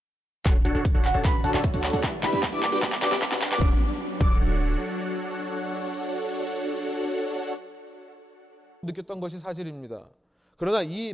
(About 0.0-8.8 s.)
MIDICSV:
0, 0, Header, 1, 7, 480
1, 0, Start_track
1, 0, Key_signature, 2, "major"
1, 0, Tempo, 394737
1, 554, Time_signature, 4, 2, 24, 8
1, 10738, End_track
2, 0, Start_track
2, 0, Title_t, "Soft synth lead"
2, 0, Program_c, 0, 80
2, 1273, Note_on_c, 0, 78, 91
2, 1416, Note_off_c, 0, 78, 0
2, 1516, Note_on_c, 0, 83, 97
2, 1658, Note_off_c, 0, 83, 0
2, 1753, Note_on_c, 0, 81, 93
2, 1831, Note_off_c, 0, 81, 0
2, 1876, Note_on_c, 0, 81, 75
2, 1952, Note_off_c, 0, 81, 0
2, 2713, Note_on_c, 0, 83, 85
2, 2790, Note_off_c, 0, 83, 0
2, 2836, Note_on_c, 0, 83, 75
2, 2912, Note_off_c, 0, 83, 0
2, 3074, Note_on_c, 0, 86, 94
2, 3170, Note_off_c, 0, 86, 0
2, 3193, Note_on_c, 0, 86, 87
2, 3271, Note_off_c, 0, 86, 0
2, 3313, Note_on_c, 0, 86, 79
2, 3390, Note_off_c, 0, 86, 0
2, 3673, Note_on_c, 0, 86, 97
2, 3816, Note_off_c, 0, 86, 0
2, 4274, Note_on_c, 0, 86, 89
2, 4351, Note_off_c, 0, 86, 0
2, 4392, Note_on_c, 0, 86, 75
2, 4470, Note_off_c, 0, 86, 0
2, 5116, Note_on_c, 0, 86, 76
2, 5259, Note_off_c, 0, 86, 0
2, 10738, End_track
3, 0, Start_track
3, 0, Title_t, "Supersaw synth"
3, 0, Program_c, 1, 81
3, 550, Note_on_c, 1, 62, 76
3, 551, Note_on_c, 1, 66, 73
3, 551, Note_on_c, 1, 69, 74
3, 551, Note_on_c, 1, 73, 73
3, 551, Note_on_c, 1, 78, 89
3, 665, Note_off_c, 1, 62, 0
3, 665, Note_off_c, 1, 66, 0
3, 665, Note_off_c, 1, 69, 0
3, 665, Note_off_c, 1, 73, 0
3, 665, Note_off_c, 1, 78, 0
3, 788, Note_on_c, 1, 66, 93
3, 788, Note_on_c, 1, 73, 90
3, 788, Note_on_c, 1, 78, 108
3, 789, Note_on_c, 1, 62, 99
3, 789, Note_on_c, 1, 69, 91
3, 883, Note_off_c, 1, 62, 0
3, 883, Note_off_c, 1, 66, 0
3, 883, Note_off_c, 1, 69, 0
3, 883, Note_off_c, 1, 73, 0
3, 883, Note_off_c, 1, 78, 0
3, 909, Note_on_c, 1, 62, 91
3, 909, Note_on_c, 1, 66, 76
3, 909, Note_on_c, 1, 69, 79
3, 909, Note_on_c, 1, 78, 97
3, 910, Note_on_c, 1, 73, 78
3, 1024, Note_off_c, 1, 62, 0
3, 1024, Note_off_c, 1, 66, 0
3, 1024, Note_off_c, 1, 69, 0
3, 1024, Note_off_c, 1, 73, 0
3, 1024, Note_off_c, 1, 78, 0
3, 1149, Note_on_c, 1, 69, 91
3, 1150, Note_on_c, 1, 66, 91
3, 1150, Note_on_c, 1, 78, 112
3, 1151, Note_on_c, 1, 62, 100
3, 1151, Note_on_c, 1, 73, 92
3, 1264, Note_off_c, 1, 66, 0
3, 1264, Note_off_c, 1, 69, 0
3, 1264, Note_off_c, 1, 78, 0
3, 1265, Note_off_c, 1, 62, 0
3, 1265, Note_off_c, 1, 73, 0
3, 1389, Note_on_c, 1, 81, 82
3, 1390, Note_on_c, 1, 62, 72
3, 1390, Note_on_c, 1, 66, 69
3, 1390, Note_on_c, 1, 69, 72
3, 1390, Note_on_c, 1, 73, 69
3, 1493, Note_off_c, 1, 81, 0
3, 1494, Note_off_c, 1, 62, 0
3, 1494, Note_off_c, 1, 66, 0
3, 1494, Note_off_c, 1, 69, 0
3, 1494, Note_off_c, 1, 73, 0
3, 1508, Note_on_c, 1, 69, 77
3, 1509, Note_on_c, 1, 62, 78
3, 1509, Note_on_c, 1, 66, 77
3, 1509, Note_on_c, 1, 73, 78
3, 1509, Note_on_c, 1, 78, 87
3, 1624, Note_off_c, 1, 62, 0
3, 1624, Note_off_c, 1, 66, 0
3, 1624, Note_off_c, 1, 69, 0
3, 1624, Note_off_c, 1, 73, 0
3, 1624, Note_off_c, 1, 78, 0
3, 1750, Note_on_c, 1, 78, 97
3, 1751, Note_on_c, 1, 62, 90
3, 1751, Note_on_c, 1, 66, 83
3, 1751, Note_on_c, 1, 69, 79
3, 1751, Note_on_c, 1, 73, 80
3, 1843, Note_off_c, 1, 78, 0
3, 1844, Note_off_c, 1, 62, 0
3, 1844, Note_off_c, 1, 66, 0
3, 1844, Note_off_c, 1, 69, 0
3, 1844, Note_off_c, 1, 73, 0
3, 1871, Note_on_c, 1, 69, 80
3, 1872, Note_on_c, 1, 66, 80
3, 1872, Note_on_c, 1, 73, 81
3, 1872, Note_on_c, 1, 76, 100
3, 1873, Note_on_c, 1, 62, 87
3, 2084, Note_off_c, 1, 66, 0
3, 2084, Note_off_c, 1, 69, 0
3, 2084, Note_off_c, 1, 73, 0
3, 2084, Note_off_c, 1, 76, 0
3, 2085, Note_off_c, 1, 62, 0
3, 2110, Note_on_c, 1, 78, 109
3, 2111, Note_on_c, 1, 69, 89
3, 2111, Note_on_c, 1, 73, 86
3, 2112, Note_on_c, 1, 62, 97
3, 2112, Note_on_c, 1, 66, 87
3, 2324, Note_off_c, 1, 62, 0
3, 2324, Note_off_c, 1, 66, 0
3, 2324, Note_off_c, 1, 69, 0
3, 2324, Note_off_c, 1, 73, 0
3, 2324, Note_off_c, 1, 78, 0
3, 2350, Note_on_c, 1, 78, 91
3, 2351, Note_on_c, 1, 62, 81
3, 2351, Note_on_c, 1, 66, 74
3, 2351, Note_on_c, 1, 69, 74
3, 2351, Note_on_c, 1, 73, 74
3, 2454, Note_off_c, 1, 62, 0
3, 2454, Note_off_c, 1, 66, 0
3, 2454, Note_off_c, 1, 69, 0
3, 2454, Note_off_c, 1, 73, 0
3, 2454, Note_off_c, 1, 78, 0
3, 2470, Note_on_c, 1, 64, 74
3, 2471, Note_on_c, 1, 71, 71
3, 2471, Note_on_c, 1, 76, 87
3, 2585, Note_off_c, 1, 64, 0
3, 2585, Note_off_c, 1, 71, 0
3, 2585, Note_off_c, 1, 76, 0
3, 2708, Note_on_c, 1, 64, 92
3, 2708, Note_on_c, 1, 71, 92
3, 2709, Note_on_c, 1, 62, 97
3, 2709, Note_on_c, 1, 67, 95
3, 2709, Note_on_c, 1, 76, 111
3, 2803, Note_off_c, 1, 62, 0
3, 2803, Note_off_c, 1, 64, 0
3, 2803, Note_off_c, 1, 67, 0
3, 2803, Note_off_c, 1, 71, 0
3, 2803, Note_off_c, 1, 76, 0
3, 2829, Note_on_c, 1, 62, 90
3, 2829, Note_on_c, 1, 64, 82
3, 2829, Note_on_c, 1, 71, 81
3, 2829, Note_on_c, 1, 76, 99
3, 2830, Note_on_c, 1, 67, 83
3, 2943, Note_off_c, 1, 62, 0
3, 2943, Note_off_c, 1, 64, 0
3, 2944, Note_off_c, 1, 67, 0
3, 2944, Note_off_c, 1, 71, 0
3, 2944, Note_off_c, 1, 76, 0
3, 3070, Note_on_c, 1, 67, 92
3, 3070, Note_on_c, 1, 71, 93
3, 3071, Note_on_c, 1, 62, 99
3, 3071, Note_on_c, 1, 64, 88
3, 3071, Note_on_c, 1, 76, 109
3, 3178, Note_off_c, 1, 62, 0
3, 3178, Note_off_c, 1, 64, 0
3, 3178, Note_off_c, 1, 67, 0
3, 3178, Note_off_c, 1, 71, 0
3, 3178, Note_off_c, 1, 76, 0
3, 3309, Note_on_c, 1, 71, 72
3, 3310, Note_on_c, 1, 79, 87
3, 3311, Note_on_c, 1, 62, 76
3, 3311, Note_on_c, 1, 66, 69
3, 3311, Note_on_c, 1, 67, 72
3, 3414, Note_off_c, 1, 62, 0
3, 3414, Note_off_c, 1, 66, 0
3, 3414, Note_off_c, 1, 67, 0
3, 3414, Note_off_c, 1, 71, 0
3, 3414, Note_off_c, 1, 79, 0
3, 3431, Note_on_c, 1, 66, 75
3, 3431, Note_on_c, 1, 67, 76
3, 3432, Note_on_c, 1, 78, 89
3, 3545, Note_off_c, 1, 66, 0
3, 3545, Note_off_c, 1, 67, 0
3, 3545, Note_off_c, 1, 78, 0
3, 3670, Note_on_c, 1, 67, 84
3, 3671, Note_on_c, 1, 62, 91
3, 3671, Note_on_c, 1, 71, 85
3, 3671, Note_on_c, 1, 78, 98
3, 3672, Note_on_c, 1, 66, 85
3, 3764, Note_off_c, 1, 62, 0
3, 3764, Note_off_c, 1, 66, 0
3, 3764, Note_off_c, 1, 67, 0
3, 3764, Note_off_c, 1, 71, 0
3, 3764, Note_off_c, 1, 78, 0
3, 3791, Note_on_c, 1, 62, 87
3, 3791, Note_on_c, 1, 67, 82
3, 3791, Note_on_c, 1, 76, 96
3, 3792, Note_on_c, 1, 66, 82
3, 3793, Note_on_c, 1, 71, 80
3, 4004, Note_off_c, 1, 62, 0
3, 4004, Note_off_c, 1, 67, 0
3, 4004, Note_off_c, 1, 76, 0
3, 4005, Note_off_c, 1, 66, 0
3, 4005, Note_off_c, 1, 71, 0
3, 4031, Note_on_c, 1, 66, 91
3, 4032, Note_on_c, 1, 62, 100
3, 4032, Note_on_c, 1, 67, 87
3, 4032, Note_on_c, 1, 71, 94
3, 4032, Note_on_c, 1, 78, 107
3, 4244, Note_off_c, 1, 66, 0
3, 4244, Note_off_c, 1, 67, 0
3, 4244, Note_off_c, 1, 71, 0
3, 4244, Note_off_c, 1, 78, 0
3, 4245, Note_off_c, 1, 62, 0
3, 4273, Note_on_c, 1, 66, 73
3, 4274, Note_on_c, 1, 62, 84
3, 4274, Note_on_c, 1, 67, 75
3, 4274, Note_on_c, 1, 71, 73
3, 4274, Note_on_c, 1, 78, 86
3, 4375, Note_off_c, 1, 66, 0
3, 4376, Note_off_c, 1, 62, 0
3, 4376, Note_off_c, 1, 67, 0
3, 4376, Note_off_c, 1, 71, 0
3, 4376, Note_off_c, 1, 78, 0
3, 4389, Note_on_c, 1, 69, 80
3, 4389, Note_on_c, 1, 78, 98
3, 4390, Note_on_c, 1, 62, 88
3, 4390, Note_on_c, 1, 66, 81
3, 4390, Note_on_c, 1, 73, 82
3, 4525, Note_off_c, 1, 69, 0
3, 4526, Note_off_c, 1, 62, 0
3, 4526, Note_off_c, 1, 66, 0
3, 4526, Note_off_c, 1, 73, 0
3, 4526, Note_off_c, 1, 78, 0
3, 5112, Note_on_c, 1, 62, 87
3, 5112, Note_on_c, 1, 66, 78
3, 5112, Note_on_c, 1, 73, 79
3, 5112, Note_on_c, 1, 78, 95
3, 5113, Note_on_c, 1, 69, 79
3, 9157, Note_off_c, 1, 62, 0
3, 9157, Note_off_c, 1, 66, 0
3, 9157, Note_off_c, 1, 73, 0
3, 9157, Note_off_c, 1, 78, 0
3, 9158, Note_off_c, 1, 69, 0
3, 10738, End_track
4, 0, Start_track
4, 0, Title_t, "Analog synth pad"
4, 0, Program_c, 2, 89
4, 554, Note_on_c, 2, 50, 78
4, 554, Note_on_c, 2, 61, 75
4, 554, Note_on_c, 2, 66, 90
4, 2455, Note_off_c, 2, 50, 0
4, 2455, Note_off_c, 2, 61, 0
4, 2455, Note_off_c, 2, 66, 0
4, 2472, Note_on_c, 2, 55, 91
4, 2473, Note_on_c, 2, 62, 71
4, 2474, Note_on_c, 2, 52, 75
4, 3186, Note_off_c, 2, 62, 0
4, 3187, Note_off_c, 2, 52, 0
4, 3194, Note_on_c, 2, 59, 72
4, 3195, Note_on_c, 2, 54, 78
4, 4374, Note_off_c, 2, 55, 0
4, 4380, Note_off_c, 2, 54, 0
4, 4382, Note_off_c, 2, 59, 0
4, 4393, Note_on_c, 2, 62, 77
4, 4394, Note_on_c, 2, 54, 83
4, 4394, Note_on_c, 2, 73, 96
4, 8464, Note_off_c, 2, 62, 0
4, 8465, Note_off_c, 2, 54, 0
4, 8465, Note_off_c, 2, 73, 0
4, 10738, End_track
5, 0, Start_track
5, 0, Title_t, "808-style bass"
5, 0, Program_c, 3, 38
5, 553, Note_on_c, 3, 26, 92
5, 770, Note_off_c, 3, 26, 0
5, 793, Note_on_c, 3, 26, 97
5, 890, Note_off_c, 3, 26, 0
5, 914, Note_on_c, 3, 26, 90
5, 1130, Note_off_c, 3, 26, 0
5, 1155, Note_on_c, 3, 26, 98
5, 1371, Note_off_c, 3, 26, 0
5, 1395, Note_on_c, 3, 26, 99
5, 1491, Note_off_c, 3, 26, 0
5, 1513, Note_on_c, 3, 26, 100
5, 1730, Note_off_c, 3, 26, 0
5, 1755, Note_on_c, 3, 26, 97
5, 1851, Note_off_c, 3, 26, 0
5, 1873, Note_on_c, 3, 26, 98
5, 2090, Note_off_c, 3, 26, 0
5, 2113, Note_on_c, 3, 38, 99
5, 2330, Note_off_c, 3, 38, 0
5, 2353, Note_on_c, 3, 38, 100
5, 2449, Note_off_c, 3, 38, 0
5, 2473, Note_on_c, 3, 28, 99
5, 2690, Note_off_c, 3, 28, 0
5, 2714, Note_on_c, 3, 28, 95
5, 2811, Note_off_c, 3, 28, 0
5, 2834, Note_on_c, 3, 40, 97
5, 3074, Note_on_c, 3, 28, 103
5, 3092, Note_off_c, 3, 40, 0
5, 3314, Note_on_c, 3, 31, 100
5, 3332, Note_off_c, 3, 28, 0
5, 3410, Note_off_c, 3, 31, 0
5, 3435, Note_on_c, 3, 31, 100
5, 3650, Note_off_c, 3, 31, 0
5, 3674, Note_on_c, 3, 31, 99
5, 3770, Note_off_c, 3, 31, 0
5, 3795, Note_on_c, 3, 31, 99
5, 4011, Note_off_c, 3, 31, 0
5, 4034, Note_on_c, 3, 43, 100
5, 4250, Note_off_c, 3, 43, 0
5, 4274, Note_on_c, 3, 31, 104
5, 4370, Note_off_c, 3, 31, 0
5, 4395, Note_on_c, 3, 26, 98
5, 4529, Note_off_c, 3, 26, 0
5, 5114, Note_on_c, 3, 26, 94
5, 5785, Note_off_c, 3, 26, 0
5, 10738, End_track
6, 0, Start_track
6, 0, Title_t, "Riser"
6, 0, Program_c, 4, 103
6, 552, Note_on_c, 4, 60, 76
6, 4393, Note_off_c, 4, 60, 0
6, 10738, End_track
7, 0, Start_track
7, 0, Title_t, "Drums"
7, 553, Note_on_c, 9, 36, 94
7, 553, Note_on_c, 9, 39, 49
7, 553, Note_on_c, 9, 42, 83
7, 674, Note_off_c, 9, 36, 0
7, 674, Note_off_c, 9, 39, 0
7, 674, Note_off_c, 9, 42, 0
7, 793, Note_on_c, 9, 42, 73
7, 915, Note_off_c, 9, 42, 0
7, 1033, Note_on_c, 9, 36, 91
7, 1034, Note_on_c, 9, 42, 84
7, 1155, Note_off_c, 9, 36, 0
7, 1156, Note_off_c, 9, 42, 0
7, 1272, Note_on_c, 9, 39, 55
7, 1272, Note_on_c, 9, 42, 63
7, 1394, Note_off_c, 9, 39, 0
7, 1394, Note_off_c, 9, 42, 0
7, 1513, Note_on_c, 9, 36, 97
7, 1513, Note_on_c, 9, 39, 59
7, 1513, Note_on_c, 9, 42, 81
7, 1635, Note_off_c, 9, 36, 0
7, 1635, Note_off_c, 9, 39, 0
7, 1635, Note_off_c, 9, 42, 0
7, 1753, Note_on_c, 9, 42, 72
7, 1873, Note_on_c, 9, 39, 57
7, 1874, Note_off_c, 9, 42, 0
7, 1992, Note_on_c, 9, 42, 80
7, 1994, Note_on_c, 9, 36, 100
7, 1995, Note_off_c, 9, 39, 0
7, 2113, Note_off_c, 9, 42, 0
7, 2113, Note_on_c, 9, 42, 64
7, 2115, Note_off_c, 9, 36, 0
7, 2233, Note_off_c, 9, 42, 0
7, 2233, Note_on_c, 9, 39, 66
7, 2233, Note_on_c, 9, 42, 50
7, 2273, Note_off_c, 9, 42, 0
7, 2273, Note_on_c, 9, 42, 69
7, 2313, Note_off_c, 9, 42, 0
7, 2313, Note_on_c, 9, 42, 84
7, 2355, Note_off_c, 9, 39, 0
7, 2435, Note_off_c, 9, 42, 0
7, 2474, Note_on_c, 9, 36, 95
7, 2474, Note_on_c, 9, 39, 75
7, 2474, Note_on_c, 9, 42, 85
7, 2595, Note_off_c, 9, 36, 0
7, 2595, Note_off_c, 9, 39, 0
7, 2595, Note_off_c, 9, 42, 0
7, 2713, Note_on_c, 9, 39, 83
7, 2713, Note_on_c, 9, 42, 71
7, 2834, Note_off_c, 9, 39, 0
7, 2834, Note_off_c, 9, 42, 0
7, 2953, Note_on_c, 9, 39, 89
7, 2953, Note_on_c, 9, 42, 83
7, 2954, Note_on_c, 9, 36, 98
7, 3074, Note_off_c, 9, 39, 0
7, 3074, Note_off_c, 9, 42, 0
7, 3075, Note_off_c, 9, 36, 0
7, 3193, Note_on_c, 9, 39, 88
7, 3193, Note_on_c, 9, 42, 63
7, 3315, Note_off_c, 9, 39, 0
7, 3315, Note_off_c, 9, 42, 0
7, 3433, Note_on_c, 9, 39, 88
7, 3433, Note_on_c, 9, 42, 79
7, 3434, Note_on_c, 9, 36, 104
7, 3554, Note_off_c, 9, 39, 0
7, 3554, Note_on_c, 9, 39, 84
7, 3555, Note_off_c, 9, 42, 0
7, 3556, Note_off_c, 9, 36, 0
7, 3674, Note_off_c, 9, 39, 0
7, 3674, Note_on_c, 9, 39, 98
7, 3674, Note_on_c, 9, 42, 70
7, 3794, Note_off_c, 9, 39, 0
7, 3794, Note_on_c, 9, 39, 85
7, 3795, Note_off_c, 9, 42, 0
7, 3913, Note_off_c, 9, 39, 0
7, 3913, Note_on_c, 9, 39, 99
7, 3913, Note_on_c, 9, 42, 77
7, 3914, Note_on_c, 9, 36, 100
7, 4033, Note_off_c, 9, 39, 0
7, 4033, Note_off_c, 9, 42, 0
7, 4033, Note_on_c, 9, 39, 90
7, 4033, Note_on_c, 9, 42, 61
7, 4036, Note_off_c, 9, 36, 0
7, 4153, Note_off_c, 9, 39, 0
7, 4153, Note_off_c, 9, 42, 0
7, 4153, Note_on_c, 9, 39, 102
7, 4153, Note_on_c, 9, 42, 48
7, 4194, Note_off_c, 9, 42, 0
7, 4194, Note_on_c, 9, 42, 64
7, 4234, Note_off_c, 9, 42, 0
7, 4234, Note_on_c, 9, 42, 83
7, 4274, Note_off_c, 9, 39, 0
7, 4276, Note_on_c, 9, 39, 94
7, 4356, Note_off_c, 9, 42, 0
7, 4395, Note_on_c, 9, 36, 108
7, 4397, Note_off_c, 9, 39, 0
7, 4516, Note_off_c, 9, 36, 0
7, 5115, Note_on_c, 9, 36, 115
7, 5236, Note_off_c, 9, 36, 0
7, 10738, End_track
0, 0, End_of_file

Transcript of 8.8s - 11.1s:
느꼈던 것이 사실입니다. 그러나 이